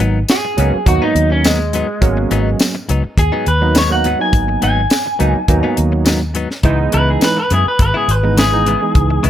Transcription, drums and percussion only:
0.00 closed hi-hat medium
0.28 snare loud
0.28 closed hi-hat medium
0.28 tambourine loud
0.58 closed hi-hat medium
0.86 kick medium
0.86 closed hi-hat medium
1.16 closed hi-hat medium
1.44 snare loud
1.44 closed hi-hat medium
1.44 tambourine loud
1.73 closed hi-hat medium
2.02 kick loud
2.02 closed hi-hat medium
2.31 closed hi-hat medium
2.59 snare loud
2.59 closed hi-hat medium
2.59 tambourine loud
2.89 closed hi-hat medium
3.18 kick medium
3.18 closed hi-hat medium
3.46 closed hi-hat medium
3.75 snare loud
3.75 closed hi-hat medium
3.75 tambourine loud
4.04 closed hi-hat medium
4.33 kick loud
4.33 closed hi-hat medium
4.62 closed hi-hat medium
4.90 snare loud
4.90 closed hi-hat medium
4.90 tambourine loud
5.20 closed hi-hat medium
5.48 kick medium
5.48 closed hi-hat medium
5.77 closed hi-hat medium
6.06 snare loud
6.06 closed hi-hat medium
6.06 tambourine loud
6.35 closed hi-hat medium
6.51 snare soft
6.63 kick loud
6.63 closed hi-hat medium
6.92 closed hi-hat medium
7.21 snare loud
7.21 closed hi-hat medium
7.21 tambourine loud
7.50 closed hi-hat medium
7.79 kick medium
7.79 closed hi-hat medium
8.09 closed hi-hat medium
8.37 snare loud
8.37 closed hi-hat medium
8.37 tambourine loud
8.66 closed hi-hat medium
8.95 kick loud
8.95 closed hi-hat medium
9.24 closed hi-hat medium

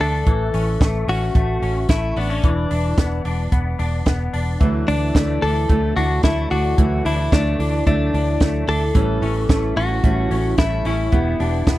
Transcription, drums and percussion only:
0.00 open hi-hat medium
0.26 kick medium
0.26 closed hi-hat medium
0.54 open hi-hat medium
0.81 kick loud
0.81 snare loud
0.81 closed hi-hat medium
1.08 open hi-hat medium
1.35 kick loud
1.35 closed hi-hat medium
1.63 open hi-hat medium
1.89 kick loud
1.89 snare medium
1.89 closed hi-hat medium
2.16 open hi-hat medium
2.44 kick medium
2.44 closed hi-hat medium
2.71 open hi-hat medium
2.98 kick loud
2.98 snare loud
2.98 closed hi-hat medium
3.25 open hi-hat medium
3.52 kick medium
3.52 closed hi-hat medium
3.79 open hi-hat medium
4.06 kick medium
4.06 snare loud
4.06 closed hi-hat medium
4.34 open hi-hat medium
4.61 kick loud
4.61 closed hi-hat medium
4.88 open hi-hat medium
5.15 kick loud
5.15 snare loud
5.15 closed hi-hat medium
5.42 open hi-hat medium
5.69 kick medium
5.69 closed hi-hat medium
5.97 open hi-hat soft
6.23 kick medium
6.23 snare loud
6.23 closed hi-hat medium
6.51 open hi-hat medium
6.78 kick loud
6.78 closed hi-hat medium
7.06 open hi-hat medium
7.32 kick loud
7.32 snare loud
7.32 closed hi-hat medium
7.60 open hi-hat medium
7.87 kick medium
7.87 closed hi-hat medium
8.14 open hi-hat medium
8.40 kick medium
8.40 snare medium
8.40 closed hi-hat medium
8.68 open hi-hat medium
8.95 kick loud
8.95 closed hi-hat medium
9.22 open hi-hat medium
9.49 kick loud
9.49 snare loud
9.49 closed hi-hat medium
9.77 open hi-hat medium
10.04 kick loud
10.04 closed hi-hat medium
10.31 open hi-hat medium
10.58 kick loud
10.58 snare loud
10.58 closed hi-hat medium
10.85 open hi-hat medium
11.12 kick loud
11.12 closed hi-hat medium
11.40 open hi-hat medium
11.67 kick loud
11.67 snare loud
11.67 closed hi-hat medium

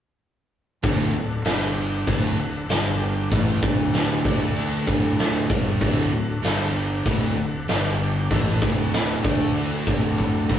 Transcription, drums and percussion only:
0.84 kick loud
0.84 crash medium
1.00 snare soft
1.45 snare loud
1.45 crash medium
2.07 kick loud
2.07 crash medium
2.69 snare loud
2.69 crash medium
3.32 kick loud
3.32 crash medium
3.63 kick loud
3.94 snare loud
3.94 crash medium
4.25 kick loud
4.56 crash medium
4.87 kick loud
5.19 snare loud
5.19 crash medium
5.50 kick loud
5.81 kick loud
5.81 crash medium
6.44 snare loud
6.44 crash medium
7.06 kick loud
7.06 crash medium
7.68 snare loud
7.68 crash medium
8.31 kick loud
8.31 crash medium
8.48 snare soft
8.62 kick loud
8.93 snare loud
8.93 crash medium
9.24 kick loud
9.56 crash medium
9.87 kick loud
10.18 kick medium
10.50 kick medium

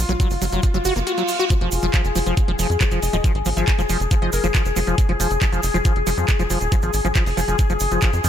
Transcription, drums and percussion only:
0.09 closed hi-hat soft
0.09 shaker soft
0.20 kick loud
0.20 closed hi-hat loud
0.20 shaker soft
0.30 open hi-hat medium
0.30 shaker soft
0.42 open hi-hat loud
0.42 shaker medium
0.52 closed hi-hat soft
0.52 shaker soft
0.63 kick loud
0.63 closed hi-hat medium
0.63 shaker soft
0.74 closed hi-hat soft
0.74 shaker soft
0.85 open hi-hat loud
0.85 shaker medium
0.96 closed hi-hat soft
0.96 shaker soft
1.07 closed hi-hat loud
1.07 shaker soft
1.18 closed hi-hat soft
1.18 shaker soft
1.28 open hi-hat loud
1.28 shaker medium
1.39 closed hi-hat soft
1.39 shaker soft
1.50 kick loud
1.50 closed hi-hat loud
1.50 shaker medium
1.61 closed hi-hat soft
1.72 open hi-hat loud
1.72 shaker medium
1.82 closed hi-hat soft
1.82 shaker soft
1.94 kick loud
1.94 clap loud
1.94 closed hi-hat medium
1.94 shaker soft
2.05 closed hi-hat soft
2.05 shaker soft
2.15 open hi-hat loud
2.15 shaker medium
2.26 closed hi-hat soft
2.26 shaker soft
2.37 kick loud
2.37 closed hi-hat medium
2.37 shaker soft
2.48 closed hi-hat soft
2.59 open hi-hat loud
2.59 shaker medium
2.70 closed hi-hat soft
2.70 shaker soft
2.81 kick loud
2.81 clap loud
2.81 closed hi-hat loud
2.81 shaker medium
2.91 closed hi-hat soft
2.91 shaker soft
3.02 open hi-hat loud
3.02 shaker loud
3.13 closed hi-hat soft
3.13 shaker soft
3.24 kick loud
3.24 closed hi-hat medium
3.24 shaker medium
3.35 closed hi-hat soft
3.45 open hi-hat loud
3.45 shaker loud
3.57 closed hi-hat soft
3.57 shaker soft
3.68 kick loud
3.68 clap loud
3.68 closed hi-hat medium
3.68 shaker medium
3.79 closed hi-hat soft
3.79 shaker soft
3.89 open hi-hat loud
3.89 shaker loud
4.00 closed hi-hat soft
4.00 shaker soft
4.11 kick loud
4.11 closed hi-hat medium
4.11 shaker medium
4.22 closed hi-hat soft
4.33 open hi-hat loud
4.33 shaker medium
4.44 closed hi-hat soft
4.44 shaker soft
4.55 kick loud
4.55 clap loud
4.55 closed hi-hat medium
4.55 shaker medium
4.66 closed hi-hat soft
4.66 shaker soft
4.76 open hi-hat loud
4.76 shaker medium
4.87 closed hi-hat soft
4.87 shaker soft
4.98 kick loud
4.98 closed hi-hat medium
4.98 shaker medium
5.09 closed hi-hat soft
5.20 open hi-hat loud
5.20 shaker loud
5.31 closed hi-hat soft
5.31 shaker soft
5.42 kick loud
5.42 clap loud
5.42 closed hi-hat medium
5.42 shaker medium
5.52 closed hi-hat soft
5.52 shaker soft
5.63 open hi-hat loud
5.63 shaker medium
5.74 closed hi-hat soft
5.74 shaker soft
5.85 kick loud
5.85 closed hi-hat medium
5.85 shaker medium
5.96 closed hi-hat soft
6.07 open hi-hat loud
6.07 shaker loud
6.18 closed hi-hat soft
6.18 shaker soft
6.28 kick loud
6.28 clap loud
6.28 closed hi-hat medium
6.28 shaker medium
6.39 closed hi-hat soft
6.39 shaker soft
6.50 open hi-hat loud
6.50 shaker medium
6.61 closed hi-hat soft
6.61 shaker soft
6.72 kick loud
6.72 closed hi-hat medium
6.72 shaker medium
6.82 closed hi-hat soft
6.82 shaker soft
6.93 open hi-hat loud
6.93 shaker medium
7.05 closed hi-hat soft
7.05 shaker soft
7.15 kick loud
7.15 clap loud
7.15 closed hi-hat medium
7.15 shaker medium
7.26 open hi-hat medium
7.26 shaker soft
7.37 open hi-hat loud
7.37 shaker medium
7.48 closed hi-hat soft
7.48 shaker soft
7.59 kick loud
7.59 closed hi-hat medium
7.59 shaker medium
7.70 closed hi-hat soft
7.70 shaker soft
7.80 open hi-hat loud
7.80 shaker loud
7.91 closed hi-hat soft
7.91 shaker soft
8.02 kick loud
8.02 clap loud
8.02 closed hi-hat medium
8.02 shaker medium
8.13 closed hi-hat soft
8.13 shaker soft
8.24 open hi-hat loud
8.24 shaker medium

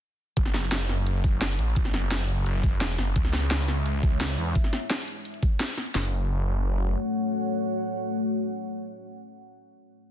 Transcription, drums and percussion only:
0.37 kick loud
0.37 closed hi-hat loud
0.46 snare soft
0.54 snare soft
0.54 snare medium
0.54 closed hi-hat medium
0.72 snare loud
0.72 closed hi-hat loud
0.89 snare soft
0.89 closed hi-hat medium
1.07 closed hi-hat loud
1.24 kick loud
1.24 closed hi-hat medium
1.41 snare loud
1.41 closed hi-hat loud
1.59 closed hi-hat medium
1.76 kick loud
1.76 closed hi-hat loud
1.85 snare soft
1.94 snare medium
1.94 closed hi-hat medium
2.11 snare loud
2.11 closed hi-hat loud
2.29 closed hi-hat medium
2.46 closed hi-hat medium
2.64 kick loud
2.64 closed hi-hat medium
2.81 snare loud
2.81 closed hi-hat medium
2.98 snare soft
2.98 closed hi-hat medium
3.16 kick loud
3.16 closed hi-hat medium
3.25 snare soft
3.33 snare soft
3.33 snare medium
3.33 closed hi-hat medium
3.51 snare loud
3.51 closed hi-hat medium
3.68 snare soft
3.68 closed hi-hat medium
3.86 closed hi-hat medium
4.03 kick loud
4.03 closed hi-hat medium
4.21 snare loud
4.21 closed hi-hat medium
4.38 closed hi-hat medium
4.55 kick loud
4.55 closed hi-hat medium
4.64 snare soft
4.73 snare medium
4.73 closed hi-hat medium
4.90 snare loud
4.90 closed hi-hat medium
5.08 closed hi-hat medium
5.25 closed hi-hat medium
5.34 closed hi-hat soft
5.43 kick loud
5.43 closed hi-hat medium
5.60 snare loud
5.60 closed hi-hat medium
5.78 snare soft
5.78 closed hi-hat medium
5.86 closed hi-hat soft
5.95 snare loud
5.95 open hi-hat loud

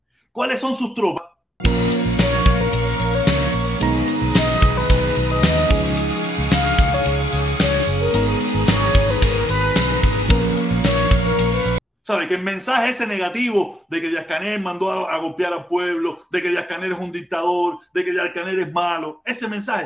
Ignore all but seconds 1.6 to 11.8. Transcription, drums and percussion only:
1.65 kick loud
1.65 crash medium
1.92 closed hi-hat medium
2.19 snare loud
2.19 closed hi-hat medium
2.19 tambourine medium
2.46 kick loud
2.46 closed hi-hat medium
2.73 closed hi-hat loud
3.00 closed hi-hat medium
3.14 closed hi-hat soft
3.27 snare loud
3.27 closed hi-hat loud
3.27 tambourine medium
3.54 open hi-hat medium
3.81 closed hi-hat loud
4.08 closed hi-hat medium
4.35 snare loud
4.35 closed hi-hat medium
4.35 tambourine medium
4.49 closed hi-hat medium
4.62 kick loud
4.62 closed hi-hat medium
4.90 kick medium
4.90 closed hi-hat loud
5.16 closed hi-hat medium
5.30 closed hi-hat soft
5.43 snare loud
5.43 closed hi-hat medium
5.43 tambourine medium
5.70 kick loud
5.70 open hi-hat medium
5.97 closed hi-hat loud
6.24 closed hi-hat medium
6.51 snare loud
6.51 closed hi-hat medium
6.51 tambourine medium
6.65 closed hi-hat medium
6.79 kick loud
6.79 closed hi-hat medium
7.06 closed hi-hat loud
7.33 closed hi-hat medium
7.46 closed hi-hat soft
7.60 snare loud
7.60 closed hi-hat medium
7.60 tambourine medium
7.87 open hi-hat medium
8.14 closed hi-hat loud
8.41 closed hi-hat medium
8.68 snare loud
8.68 closed hi-hat medium
8.68 tambourine medium
8.95 kick loud
8.95 closed hi-hat medium
9.22 kick medium
9.22 closed hi-hat loud
9.49 closed hi-hat medium
9.76 snare loud
9.76 closed hi-hat loud
9.76 tambourine medium
10.03 kick medium
10.03 open hi-hat medium
10.30 kick loud
10.30 closed hi-hat loud
10.57 closed hi-hat medium
10.84 snare loud
10.84 closed hi-hat medium
10.84 tambourine medium
10.98 closed hi-hat medium
11.11 kick loud
11.11 closed hi-hat medium
11.39 closed hi-hat loud
11.65 closed hi-hat medium

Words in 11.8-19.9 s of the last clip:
¿Sabe? Que el mensaje ese negativo de que Díaz Canel mandó a, a golpear al pueblo, de que Díaz Canel es un dictador, de que Díaz Canel es malo, ese mensaje